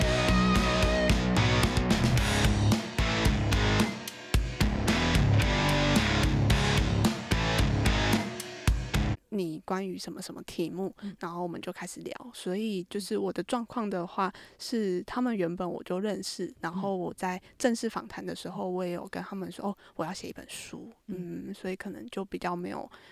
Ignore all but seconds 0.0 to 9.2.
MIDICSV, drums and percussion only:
0, 0, Header, 1, 2, 480
1, 0, Start_track
1, 0, Key_signature, 4, "minor"
1, 0, Tempo, 541028
1, 12, Time_signature, 4, 2, 24, 8
1, 8124, End_track
2, 0, Start_track
2, 0, Title_t, "Drums"
2, 12, Note_on_c, 9, 36, 115
2, 12, Note_on_c, 9, 49, 87
2, 101, Note_off_c, 9, 36, 0
2, 101, Note_off_c, 9, 49, 0
2, 253, Note_on_c, 9, 36, 86
2, 255, Note_on_c, 9, 49, 56
2, 342, Note_off_c, 9, 36, 0
2, 344, Note_off_c, 9, 49, 0
2, 493, Note_on_c, 9, 36, 113
2, 499, Note_on_c, 9, 49, 77
2, 501, Note_on_c, 9, 38, 117
2, 582, Note_off_c, 9, 36, 0
2, 588, Note_off_c, 9, 49, 0
2, 590, Note_off_c, 9, 38, 0
2, 733, Note_on_c, 9, 36, 74
2, 735, Note_on_c, 9, 49, 57
2, 821, Note_off_c, 9, 36, 0
2, 824, Note_off_c, 9, 49, 0
2, 971, Note_on_c, 9, 36, 106
2, 975, Note_on_c, 9, 38, 67
2, 1060, Note_off_c, 9, 36, 0
2, 1064, Note_off_c, 9, 38, 0
2, 1211, Note_on_c, 9, 47, 75
2, 1300, Note_off_c, 9, 47, 0
2, 1450, Note_on_c, 9, 36, 113
2, 1450, Note_on_c, 9, 38, 93
2, 1538, Note_off_c, 9, 36, 0
2, 1538, Note_off_c, 9, 38, 0
2, 1570, Note_on_c, 9, 36, 83
2, 1658, Note_off_c, 9, 36, 0
2, 1691, Note_on_c, 9, 38, 101
2, 1780, Note_off_c, 9, 38, 0
2, 1808, Note_on_c, 9, 38, 96
2, 1897, Note_off_c, 9, 38, 0
2, 1929, Note_on_c, 9, 57, 126
2, 1930, Note_on_c, 9, 36, 110
2, 2017, Note_off_c, 9, 57, 0
2, 2018, Note_off_c, 9, 36, 0
2, 2170, Note_on_c, 9, 36, 85
2, 2171, Note_on_c, 9, 51, 74
2, 2258, Note_off_c, 9, 36, 0
2, 2260, Note_off_c, 9, 51, 0
2, 2410, Note_on_c, 9, 51, 98
2, 2412, Note_on_c, 9, 38, 115
2, 2499, Note_off_c, 9, 51, 0
2, 2501, Note_off_c, 9, 38, 0
2, 2648, Note_on_c, 9, 36, 97
2, 2648, Note_on_c, 9, 51, 70
2, 2737, Note_off_c, 9, 36, 0
2, 2737, Note_off_c, 9, 51, 0
2, 2884, Note_on_c, 9, 51, 104
2, 2888, Note_on_c, 9, 36, 92
2, 2973, Note_off_c, 9, 51, 0
2, 2977, Note_off_c, 9, 36, 0
2, 3128, Note_on_c, 9, 51, 78
2, 3129, Note_on_c, 9, 36, 107
2, 3217, Note_off_c, 9, 51, 0
2, 3218, Note_off_c, 9, 36, 0
2, 3367, Note_on_c, 9, 51, 100
2, 3370, Note_on_c, 9, 38, 114
2, 3456, Note_off_c, 9, 51, 0
2, 3459, Note_off_c, 9, 38, 0
2, 3616, Note_on_c, 9, 51, 71
2, 3705, Note_off_c, 9, 51, 0
2, 3851, Note_on_c, 9, 36, 103
2, 3855, Note_on_c, 9, 51, 96
2, 3940, Note_off_c, 9, 36, 0
2, 3944, Note_off_c, 9, 51, 0
2, 4089, Note_on_c, 9, 51, 72
2, 4090, Note_on_c, 9, 36, 92
2, 4178, Note_off_c, 9, 51, 0
2, 4179, Note_off_c, 9, 36, 0
2, 4330, Note_on_c, 9, 51, 96
2, 4332, Note_on_c, 9, 38, 109
2, 4418, Note_off_c, 9, 51, 0
2, 4421, Note_off_c, 9, 38, 0
2, 4569, Note_on_c, 9, 36, 81
2, 4570, Note_on_c, 9, 51, 62
2, 4658, Note_off_c, 9, 36, 0
2, 4658, Note_off_c, 9, 51, 0
2, 4806, Note_on_c, 9, 51, 94
2, 4809, Note_on_c, 9, 36, 111
2, 4895, Note_off_c, 9, 51, 0
2, 4897, Note_off_c, 9, 36, 0
2, 5047, Note_on_c, 9, 51, 72
2, 5136, Note_off_c, 9, 51, 0
2, 5286, Note_on_c, 9, 51, 102
2, 5289, Note_on_c, 9, 38, 114
2, 5375, Note_off_c, 9, 51, 0
2, 5377, Note_off_c, 9, 38, 0
2, 5530, Note_on_c, 9, 51, 82
2, 5531, Note_on_c, 9, 36, 94
2, 5619, Note_off_c, 9, 51, 0
2, 5620, Note_off_c, 9, 36, 0
2, 5765, Note_on_c, 9, 57, 97
2, 5770, Note_on_c, 9, 36, 103
2, 5854, Note_off_c, 9, 57, 0
2, 5859, Note_off_c, 9, 36, 0
2, 6010, Note_on_c, 9, 51, 78
2, 6012, Note_on_c, 9, 36, 89
2, 6099, Note_off_c, 9, 51, 0
2, 6100, Note_off_c, 9, 36, 0
2, 6251, Note_on_c, 9, 51, 103
2, 6253, Note_on_c, 9, 38, 112
2, 6339, Note_off_c, 9, 51, 0
2, 6342, Note_off_c, 9, 38, 0
2, 6489, Note_on_c, 9, 51, 73
2, 6493, Note_on_c, 9, 36, 95
2, 6578, Note_off_c, 9, 51, 0
2, 6582, Note_off_c, 9, 36, 0
2, 6729, Note_on_c, 9, 51, 102
2, 6734, Note_on_c, 9, 36, 90
2, 6818, Note_off_c, 9, 51, 0
2, 6823, Note_off_c, 9, 36, 0
2, 6972, Note_on_c, 9, 51, 81
2, 6975, Note_on_c, 9, 36, 100
2, 7061, Note_off_c, 9, 51, 0
2, 7064, Note_off_c, 9, 36, 0
2, 7211, Note_on_c, 9, 51, 104
2, 7214, Note_on_c, 9, 38, 113
2, 7300, Note_off_c, 9, 51, 0
2, 7303, Note_off_c, 9, 38, 0
2, 7451, Note_on_c, 9, 51, 81
2, 7540, Note_off_c, 9, 51, 0
2, 7696, Note_on_c, 9, 36, 101
2, 7696, Note_on_c, 9, 51, 99
2, 7785, Note_off_c, 9, 36, 0
2, 7785, Note_off_c, 9, 51, 0
2, 7936, Note_on_c, 9, 51, 69
2, 7937, Note_on_c, 9, 36, 90
2, 8025, Note_off_c, 9, 51, 0
2, 8026, Note_off_c, 9, 36, 0
2, 8124, End_track
0, 0, End_of_file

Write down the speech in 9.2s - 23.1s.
你关于什么什么题目，然后我们就开始聊。所以就是我的状况的话，是他们原本我就认识，然后我在正式访谈的时候，我也有跟他们说，哦，我要写一本书，嗯，所以可能就比较没有，